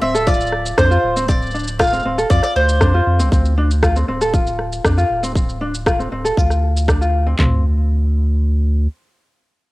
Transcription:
0.02 D1 C4 E5
0.14 A4, shaker
0.27 F4 D5, kick, shaker
0.34 shaker
0.40 shaker
0.47 shaker
0.52 cross-stick
0.66 shaker
0.78 F2 D4 C5, kick, cross-stick, shaker
0.91 F4, shaker
1.04 D1
1.16 C4, shaker
1.28 C4 D5, kick, shaker
1.42 shaker
1.46 shaker
1.51 D4, shaker
1.55 shaker
1.59 shaker
1.64 shaker
1.68 shaker
1.79 F4 F5, kick, cross-stick, shaker
1.84 shaker
1.87 shaker
1.90 C4, shaker
1.93 shaker
1.96 shaker
2.00 shaker
2.03 D1 C4, shaker
2.18 A4, shaker
2.30 F2 F4 D5, kick, shaker
2.43 D5, cross-stick, shaker
2.56 D2 C5
2.69 shaker
2.81 F2 D4, kick, cross-stick, shaker
2.94 F4
3.07 F2
3.19 C2 C4, shaker
3.32 D2 C4, kick, shaker
3.45 shaker
3.58 D4
3.71 shaker
3.83 F4, kick, cross-stick, shaker
3.96 C4, shaker
4.08 D1 C4
4.21 A4, shaker
4.34 F4, kick, shaker
4.47 shaker
4.59 cross-stick
4.73 shaker
4.85 F2 D4, kick, cross-stick, shaker
4.98 F4, shaker
5.10 D1
5.23 C4, shaker
5.35 C4, kick, shaker
5.49 shaker
5.61 D4
5.75 shaker
5.86 F4, kick, cross-stick, shaker
5.99 C4, shaker
6.12 D1 C4
6.25 A4, shaker
6.37 D2 F4, kick, shaker
6.50 cross-stick, shaker
6.77 shaker
6.88 D4, kick, cross-stick, shaker
7.01 F4, shaker
7.26 C4
7.39 D2 C4, kick, clap, floor tom

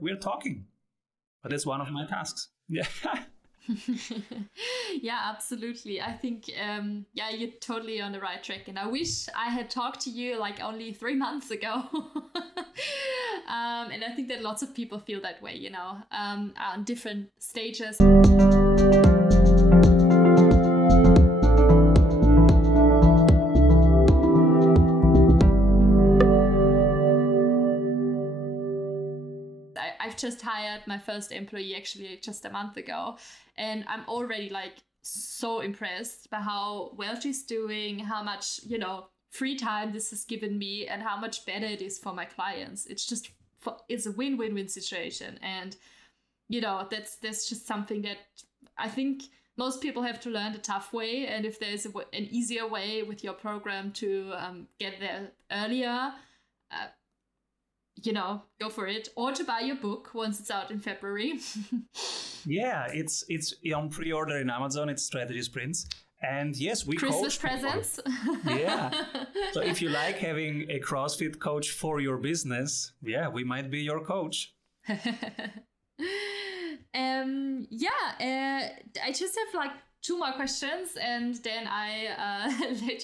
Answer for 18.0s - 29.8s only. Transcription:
Already playing: D1 D3 G3 B3 G4 C5 D5
18.24 kick, udu, cabasa
18.39 G3, cabasa
18.51 cabasa
18.77 G4, udu, cabasa
18.92 G4, cabasa
19.04 F3, kick, cabasa
19.27 F1 C4, cabasa
19.46 cabasa
19.57 A4, cabasa
19.72 F3
19.83 kick, udu, cabasa
19.99 F5, cabasa
20.10 F4, cabasa
20.25 F4
20.37 F3, cabasa
20.51 A1, kick, cabasa
20.63 cabasa
20.90 F1, cabasa
21.04 F1 F3, cabasa
21.16 D2, kick, cabasa
21.42 A1 D4, cabasa
21.57 D4, cabasa
21.69 E3 D4, cabasa
21.95 kick, udu, cabasa
22.09 E5, cabasa
22.22 A1, cabasa
22.37 E3
22.49 kick, udu, cabasa
22.64 cabasa
22.75 D4, cabasa
22.90 D4
23.02 E3, udu, cabasa
23.17 cabasa
23.28 E3, kick, cabasa
23.55 C2 G4, cabasa
23.69 E3, cabasa
23.79 C4, cabasa
24.08 E4, kick, udu, cabasa
24.23 E4, cabasa
24.35 E3, cabasa
24.61 cabasa
24.76 E2, kick, cabasa
24.88 cabasa
25.02 E3, udu
25.14 C2, cabasa
25.29 C2, cabasa
25.41 G1 D3 G3, kick
25.50 B3
25.58 G4
25.65 D5
26.21 cross-stick

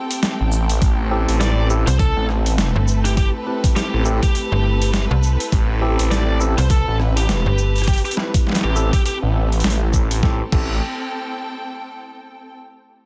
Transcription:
Already playing: A3 C4 G4 A4 G5
0.11 closed hi-hat
0.23 snare, closed hi-hat
0.40 A1
0.52 shaker
0.69 closed hi-hat
0.82 A1 E4, kick, closed hi-hat
1.11 C4 E4 G4 A4
1.28 A1, closed hi-hat
1.33 B4
1.40 D5, snare, closed hi-hat
1.70 C4 E4 G4 A4, shaker
1.87 C2 C5, closed hi-hat
1.99 A4, kick, closed hi-hat
2.17 A1
2.29 cross-stick
2.46 closed hi-hat
2.58 snare, closed hi-hat
2.76 G1
2.88 shaker
3.05 G4, cross-stick, closed hi-hat
3.17 G4, kick, closed hi-hat
3.47 C4 E4 G4 B4
3.64 kick, closed hi-hat
3.76 G4, snare, closed hi-hat
3.93 A1
4.05 C4 E4 G4 A4, shaker
4.23 G4, kick, closed hi-hat
4.35 closed hi-hat
4.52 G1
4.82 closed hi-hat
4.94 snare, closed hi-hat
5.11 C2
5.23 shaker
5.40 closed hi-hat
5.52 A1, kick, closed hi-hat
5.82 C4 E4 G4 A4
5.99 A1, closed hi-hat
6.11 D5, snare, closed hi-hat
6.40 C4 E4 G4 A4, shaker
6.58 C2 C5, closed hi-hat
6.70 A4, kick, closed hi-hat
6.87 A1
7.00 cross-stick
7.17 G4, closed hi-hat
7.29 snare, closed hi-hat
7.46 G1
7.58 shaker
7.76 closed hi-hat
7.78 cross-stick, closed hi-hat
7.84 closed hi-hat
7.88 G4, kick, closed hi-hat
7.93 closed hi-hat
7.96 closed hi-hat
8.05 G4, closed hi-hat
8.11 closed hi-hat
8.17 C4 E4 G4 B4, cross-stick, snare
8.34 kick, closed hi-hat
8.47 snare
8.49 snare
8.52 snare
8.55 snare, closed hi-hat
8.61 A1 G4, snare
8.76 C4 E4 G4 A4, shaker
8.93 G4, kick, closed hi-hat
9.06 G4, closed hi-hat
9.22 A1
9.52 closed hi-hat
9.60 closed hi-hat
9.64 A1, snare, closed hi-hat
9.70 closed hi-hat
9.93 kick, shaker
10.11 closed hi-hat
10.23 A1 C4 E4 G4 A4, kick, snare
10.33 A4
10.43 G5
10.52 A1 C4 E4 G4 A4, kick, crash

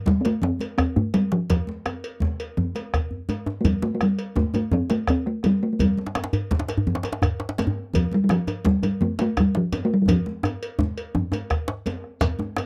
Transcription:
0.06 G3, bombo low, djembe slap, high conga
0.21 C4, cowbell
0.25 A3, djembe slap
0.42 C4, djembe slap, djembe tone, low conga, djembe bass
0.59 cowbell, djembe slap, high conga
0.78 C4, bombo rim, bombo low, cowbell
0.96 A3, bombo rim, djembe bass
1.14 G3, bombo rim, cowbell, djembe slap, high conga, djembe tone
1.32 F3, djembe slap
1.50 F3, bombo rim, bombo low, cowbell, djembe slap, low conga, djembe bass
1.67 djembe slap, high conga
1.86 bombo rim, cowbell, djembe tone
2.04 cowbell
2.20 bombo low, djembe slap, high conga
2.40 cowbell
2.57 djembe tone, low conga, djembe bass
2.75 bombo rim, cowbell, djembe slap, high conga
2.93 bombo rim, bombo low, cowbell, djembe bass
3.11 djembe bass
3.29 cowbell, djembe slap, djembe tone, high conga
3.46 djembe slap, djembe tone
3.61 G3 A3, bombo low, djembe tone, djembe bass
3.65 cowbell, high conga, low conga
3.82 A3, djembe slap, high conga
3.95 A3
4.01 G3, bombo rim, cowbell, djembe tone
4.19 cowbell
4.36 A3, bombo low, djembe slap, high conga, djembe tone
4.54 A3, cowbell, djembe tone, high conga
4.72 C4, djembe tone, djembe bass, low conga
4.90 A3, cowbell, djembe slap, high conga
5.08 C4, bombo rim, bombo low, cowbell
5.26 A3, bombo rim
5.43 G3, bombo rim, cowbell, djembe slap, djembe tone
5.63 A3
5.73 A3
5.79 G3, bombo low, cowbell, high conga, low conga, djembe bass
5.98 djembe slap, high conga
6.06 djembe slap
6.15 bombo rim, cowbell, djembe slap, djembe tone
6.24 djembe slap
6.33 cowbell, djembe bass
6.51 bombo low, djembe slap, high conga
6.59 djembe slap
6.68 cowbell, djembe slap, high conga
6.78 djembe bass
6.87 djembe tone, djembe bass, low conga
6.95 djembe slap
7.03 cowbell, djembe slap
7.05 djembe slap
7.13 djembe slap
7.22 bombo rim, bombo low, cowbell, djembe bass
7.40 bombo rim, djembe slap
7.49 djembe slap
7.58 bombo rim, cowbell, djembe slap, high conga, djembe tone
7.67 djembe bass
7.93 F3, bombo low, cowbell, high conga, low conga, djembe bass
8.11 G3, djembe slap, high conga
8.24 G3
8.29 F3, bombo rim, cowbell, djembe slap, djembe tone
8.47 cowbell, djembe tone
8.65 G3, bombo low, djembe slap, high conga
8.83 G3, cowbell, djembe tone, high conga
9.01 A3, djembe tone, low conga, djembe bass
9.19 A3, cowbell, djembe slap, high conga
9.37 G3, bombo rim, bombo low, cowbell, djembe tone
9.55 F3, bombo rim, djembe slap
9.72 bombo rim, cowbell, djembe slap, djembe tone
9.85 A3
9.94 G3
10.02 G3
10.08 F3, bombo rim, bombo low, cowbell, djembe tone, low conga, djembe bass
10.26 djembe slap, high conga
10.43 bombo rim, cowbell, djembe tone
10.63 cowbell
10.79 bombo low, djembe slap, djembe tone, high conga
10.98 cowbell
11.15 bombo rim, djembe slap, djembe tone, high conga, djembe bass, low conga
11.32 cowbell, djembe slap, djembe tone, high conga
11.50 bombo rim, bombo low, cowbell, djembe slap
11.68 djembe slap, high conga
11.86 bombo rim, cowbell, djembe slap, high conga, djembe tone
12.04 bombo rim
12.21 bombo low, cowbell, djembe slap, high conga, low conga, djembe bass, shekere
12.39 djembe slap, high conga, djembe tone
12.56 bombo rim, cowbell, djembe slap, djembe tone

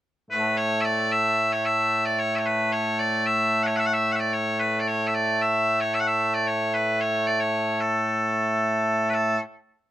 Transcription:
0.31 A2 A3 B4
0.57 C#5
0.81 E5
0.85 D5
1.12 E5
1.52 C#5
1.65 E5
2.05 D5
2.19 C#5
2.35 C#5 E5
2.46 B4
2.72 C#5
2.99 D5
3.26 E5
3.63 C#5 F#5
3.76 E5 F#5
3.86 F#5
3.93 E5
4.12 E5 F#5
4.20 D5
4.33 C#5
4.60 B4
4.80 D5
4.87 C#5
5.07 E5
5.15 D5
5.42 E5
5.81 C#5
5.94 E5
6.00 F#5
6.07 E5
6.34 D5
6.47 C#5
6.74 B4
7.01 C#5
7.27 D5
7.40 C#5
7.81 A4
9.09 B4
9.14 A4

